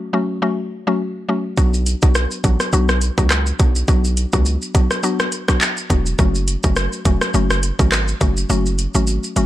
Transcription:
Already playing: synth pluck F#3 A3 C#4 F#4
0.13 synth pluck F#3 A3 C#4 F#4
0.42 synth pluck F#3 A3 C#4 F#4
0.87 synth pluck F#3 A3 C#4 F#4
1.29 synth pluck F#3 A3 C#4 F#4
1.57 808-style bass B1, synth pluck F#3 B3 D4 F#4, kick, shaker
1.74 shaker
1.86 closed hi-hat, shaker
2.02 808-style bass B1, synth pluck F#3 B3 D4 F#4, kick, shaker
2.15 cross-stick, shaker
2.31 shaker
2.44 808-style bass A1, synth pluck F#3 B3 D4 F#4, kick, closed hi-hat, shaker
2.60 cross-stick, shaker
2.73 808-style bass B1, synth pluck F#3 B3 D4 F#4, shaker
2.89 cross-stick, shaker
3.01 closed hi-hat, shaker
3.18 808-style bass C#2, synth pluck F#3 B3 D4 F#4, kick, shaker
3.30 cross-stick, clap, shaker
3.47 shaker
3.59 808-style bass B1, synth pluck F#3 B3 D4 F#4, kick, closed hi-hat, shaker
3.76 shaker
3.88 808-style bass B1, synth pluck F#3 B3 D4 F#4, kick, shaker
4.05 shaker
4.17 closed hi-hat, shaker
4.33 808-style bass C#2, synth pluck F#3 B3 D4 F#4, kick, shaker
4.46 shaker
4.62 shaker
4.75 808-style bass B1, synth pluck F#3 B3 D4 F#4, kick, closed hi-hat, shaker
4.91 cross-stick, shaker
5.03 synth pluck F#3 B3 D4 F#4, shaker
5.20 cross-stick, shaker
5.32 closed hi-hat, shaker
5.48 synth pluck F#3 B3 D4 F#4, kick, cross-stick, shaker
5.61 clap, shaker
5.77 shaker
5.90 808-style bass E1, synth pluck F#3 B3 D4 F#4, kick, closed hi-hat, shaker
6.06 shaker
6.19 808-style bass F#1, synth pluck F#3 A3 C#4 F#4, kick, shaker
6.35 shaker
6.48 closed hi-hat, shaker
6.63 808-style bass F#1, synth pluck F#3 A3 C#4 F#4, kick, shaker
6.76 cross-stick, shaker
6.93 shaker
7.05 808-style bass E1, synth pluck F#3 A3 C#4 F#4, kick, closed hi-hat, shaker
7.21 cross-stick, shaker
7.34 808-style bass F#1, synth pluck F#3 A3 C#4 F#4, shaker
7.50 cross-stick, shaker
7.63 closed hi-hat, shaker
7.79 808-style bass G#1, synth pluck F#3 A3 C#4 F#4, kick, shaker
7.92 cross-stick, clap, shaker
8.08 shaker
8.21 808-style bass F#1, synth pluck F#3 A3 C#4 F#4, kick, closed hi-hat, shaker
8.37 shaker
8.50 808-style bass F#1, synth pluck F#3 A3 C#4 F#4, shaker
8.66 shaker
8.79 closed hi-hat, shaker
8.94 808-style bass G#1, synth pluck F#3 A3 C#4 F#4, shaker
9.07 shaker
9.24 shaker
9.36 808-style bass F#1, synth pluck F#3 A3 C#4 F#4, closed hi-hat, shaker

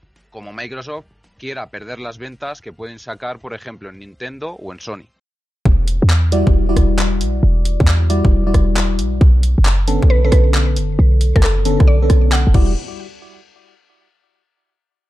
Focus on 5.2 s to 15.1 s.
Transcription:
5.65 808-style bass E1, kick
5.88 open hi-hat
6.02 808-style bass E2
6.10 clap
6.32 fm electric piano G3 E4 F#4 D5, open hi-hat
6.47 808-style bass E1, kick
6.69 fm electric piano G3 E4 F#4 D5
6.77 808-style bass E1, kick, cross-stick, open hi-hat
6.99 clap
7.21 808-style bass B1, open hi-hat
7.43 808-style bass E1
7.65 open hi-hat
7.80 808-style bass E2, kick
7.88 clap
8.10 fm electric piano G3 E4 F#4 D5, open hi-hat
8.25 808-style bass E1, kick
8.47 fm electric piano G3 E4 F#4 D5
8.54 808-style bass E1, kick, cross-stick, open hi-hat
8.77 clap
8.99 808-style bass B1, open hi-hat
9.21 808-style bass B1, kick
9.43 open hi-hat
9.58 808-style bass F#1
9.65 clap
9.88 fm electric piano D3 B3 C#4 A4, open hi-hat
10.02 808-style bass B1, kick
10.10 synth pluck B4
10.25 fm electric piano D3 B3 C#4 A4, synth pluck B4
10.32 808-style bass B1, synth pluck B4, kick, cross-stick, open hi-hat
10.54 clap
10.76 808-style bass F#1, open hi-hat
10.99 808-style bass B1
11.21 open hi-hat
11.36 808-style bass F#1, synth pluck A4, kick
11.43 synth pluck A4, clap
11.65 fm electric piano D3 B3 C#4 A4, open hi-hat
11.80 808-style bass B1, kick, cross-stick
11.87 synth pluck D5
12.02 fm electric piano D3 B3 C#4 A4
12.10 808-style bass B1, kick, cross-stick, open hi-hat
12.32 synth pluck F#5, clap
12.47 808-style bass F#1
12.54 808-style bass E1, fm electric piano G3 E4 F#4 D5, kick, crash

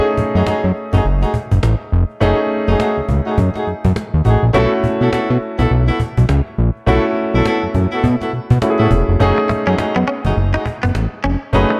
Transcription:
Already playing: grand piano A3 C#4 D#4 G#4
0.06 cajon slap
0.17 analog synth bass F#2, cajon bass
0.34 analog synth bass F#2, horn section A3 D#4 F#4 G#4, cajon slap
0.46 analog synth bass F#2, horn section A3 D#4 F#4 G#4, cajon slap
0.64 analog synth bass F#2, cajon slap
0.76 cajon slap
0.92 analog synth bass F#1, horn section A3 D#4 F#4 G#4, cajon bass
1.05 analog synth bass F#1, cajon slap
1.22 horn section A3 D#4 F#4 G#4, cajon slap
1.34 cajon bass
1.51 analog synth bass F#1, cajon bass
1.63 analog synth bass A1, cajon slap
1.81 cajon slap
1.92 analog synth bass F1, cajon slap
2.10 cajon slap
2.20 analog synth bass F#1, grand piano A3 C#4 D#4 G#4, horn section A3 D#4 F#4 G#4, cajon bass
2.39 cajon slap
2.50 cajon slap
2.67 analog synth bass F#1, horn section A3 D#4 F#4 G#4
2.79 horn section A3 D#4 F#4 G#4, cajon slap
2.97 analog synth bass C#2, cajon slap
3.09 analog synth bass C#2, cajon bass
3.26 horn section A3 D#4 F#4 G#4
3.38 analog synth bass F#2, cajon bass
3.55 horn section A3 D#4 F#4 G#4, cajon slap
3.67 analog synth bass F#2, cajon slap
3.85 analog synth bass F#2, cajon bass
3.96 cajon slap
4.14 analog synth bass D#2, cajon slap
4.25 analog synth bass A1, horn section A3 D#4 F#4 G#4, cajon bass
4.43 analog synth bass A#1, cajon slap
4.53 analog synth bass B1, grand piano A3 C#4 E4 F#4, horn section B3 E4 F#4 A4, cajon bass
4.72 cajon slap
4.84 analog synth bass B2, cajon bass
5.00 analog synth bass B2, horn section B3 E4 F#4 A4, cajon slap
5.12 analog synth bass B2, horn section B3 E4 F#4 A4, cajon slap
5.30 analog synth bass B2, cajon slap
5.42 cajon slap
5.59 analog synth bass B1, horn section B3 E4 F#4 A4, cajon bass
5.71 analog synth bass B1, cajon slap
5.88 horn section B3 E4 F#4 A4, cajon slap
6.00 cajon bass
6.17 analog synth bass B1, cajon bass
6.29 analog synth bass C#2, cajon slap
6.46 cajon slap
6.58 analog synth bass A#1, cajon slap
6.76 cajon slap
6.86 analog synth bass B1, grand piano A3 C#4 E4 F#4, horn section B3 E4 F#4 A4, cajon bass
7.05 cajon slap
7.16 cajon slap
7.34 analog synth bass B1, horn section B3 E4 F#4 A4, cajon slap
7.45 horn section B3 E4 F#4 A4, cajon slap
7.63 analog synth bass F#2, cajon slap
7.74 analog synth bass F#2, cajon bass
7.92 horn section B3 E4 F#4 A4, cajon slap
8.04 analog synth bass B2, cajon bass
8.21 horn section B3 E4 F#4 A4, cajon slap
8.33 analog synth bass B2, cajon slap
8.50 analog synth bass B2, cajon bass
8.62 grand piano A3 C#4 E4 F#4, cajon slap
8.70 grand piano G#4
8.79 analog synth bass A2, horn section B3 E4 F#4 A4, cajon slap
8.91 analog synth bass E1, cajon bass
9.08 analog synth bass F1, cajon slap
9.20 analog synth bass F#1, grand piano A3 C#4 D#4 G#4, horn section A3 D#4 F#4 G#4, cajon bass
9.38 muted clean electric guitar stroke, cajon slap
9.49 analog synth bass F#2, clean electric guitar A3, cajon bass
9.66 analog synth bass F#2, horn section A3 D#4 F#4 G#4, clean electric guitar C#4, cajon slap
9.78 analog synth bass F#2, horn section A3 D#4 F#4 G#4, muted clean electric guitar stroke, cajon slap
9.96 analog synth bass F#2, clean electric guitar B3, cajon slap
10.08 clean electric guitar C#4, cajon slap
10.24 analog synth bass F#1, horn section A3 D#4 F#4 G#4, cajon bass
10.37 analog synth bass F#1, cajon slap
10.54 horn section A3 D#4 F#4 G#4, clean electric guitar D#4, cajon slap
10.66 muted clean electric guitar stroke, cajon bass
10.83 analog synth bass F#1, clean electric guitar B3, cajon bass
10.95 analog synth bass A1, cajon slap
11.12 cajon slap
11.24 analog synth bass F1, clean electric guitar C#4, cajon slap
11.41 cajon slap
11.53 analog synth bass F#1, grand piano A3 C#4 D#4 B4, horn section A3 D#4 F#4 G#4, cajon bass
11.70 muted clean electric guitar stroke, cajon slap

